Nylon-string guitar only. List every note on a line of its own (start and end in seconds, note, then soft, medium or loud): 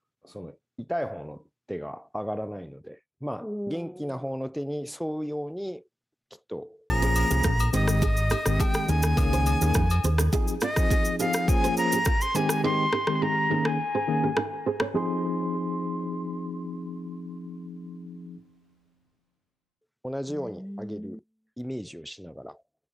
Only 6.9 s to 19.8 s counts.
7.02 7.13 G#4 medium
7.02 7.12 C5 medium
7.31 7.42 G4 medium
7.31 7.41 A#4 medium
7.45 7.56 F4 medium
7.45 7.56 A#4 medium
7.74 7.85 G#4 medium
7.74 7.85 C5 medium
8.03 8.14 D#4 medium
8.03 8.13 G#4 loud
8.32 8.43 D#4 medium
8.32 8.42 G4 medium
8.60 8.72 D#4 medium
8.60 8.71 G#4 medium
8.89 9.01 D#4 medium
8.89 9.00 A#4 medium
9.33 9.44 G#4 medium
9.33 9.43 C5 medium
9.62 9.72 G4 medium
9.62 9.72 A#4 medium
9.76 9.87 D#4 medium
9.76 9.87 A#4 medium
10.05 10.16 G#4 medium
10.05 10.15 C5 medium
10.20 10.30 A#4 medium
10.20 10.30 C#5 medium
10.33 10.45 F4 medium
10.33 10.44 G#4 loud
10.62 10.74 C#4 medium
10.62 10.73 F4 medium
10.91 11.02 F4 medium
10.91 11.02 G#4 medium
11.20 11.31 G4 medium
11.20 11.31 A#4 medium
11.64 11.74 G#4 medium
11.64 11.74 C5 medium
11.93 12.03 G4 medium
11.93 12.03 A#4 medium
12.07 12.18 F4 medium
12.07 12.17 A#4 medium
12.35 12.47 G#4 medium
12.35 12.46 C5 medium
12.64 12.76 D#4 medium
12.64 12.75 G#4 loud
12.93 13.04 D#4 medium
12.93 13.04 G4 medium
13.22 13.33 D#4 medium
13.22 13.33 G#4 medium
13.51 13.62 D#4 medium
13.51 13.62 A#4 medium
13.95 14.05 G#4 medium
13.95 14.05 C5 medium
14.24 14.34 G4 medium
14.24 14.33 A#4 medium
14.37 14.49 D#4 medium
14.37 14.48 A#4 medium
14.66 14.78 G#4 medium
14.66 14.77 C5 medium
14.81 14.92 A#4 medium
14.81 14.91 C#5 medium
14.95 15.12 G#4 medium